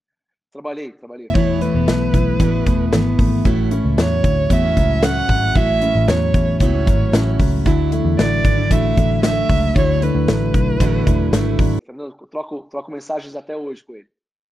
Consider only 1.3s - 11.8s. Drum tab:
HH |xxxxxxxo|xxxxxxxo|xxxxxxxo|xxxxxxxo|
SD |--o---o-|--o---o-|--o---o-|--o---o-|
BD |o--ooo-o|o--ooo-o|o--ooo-o|o--ooo-o|

HH |xxxxxxxo|
SD |--o---o-|
BD |o--ooo-o|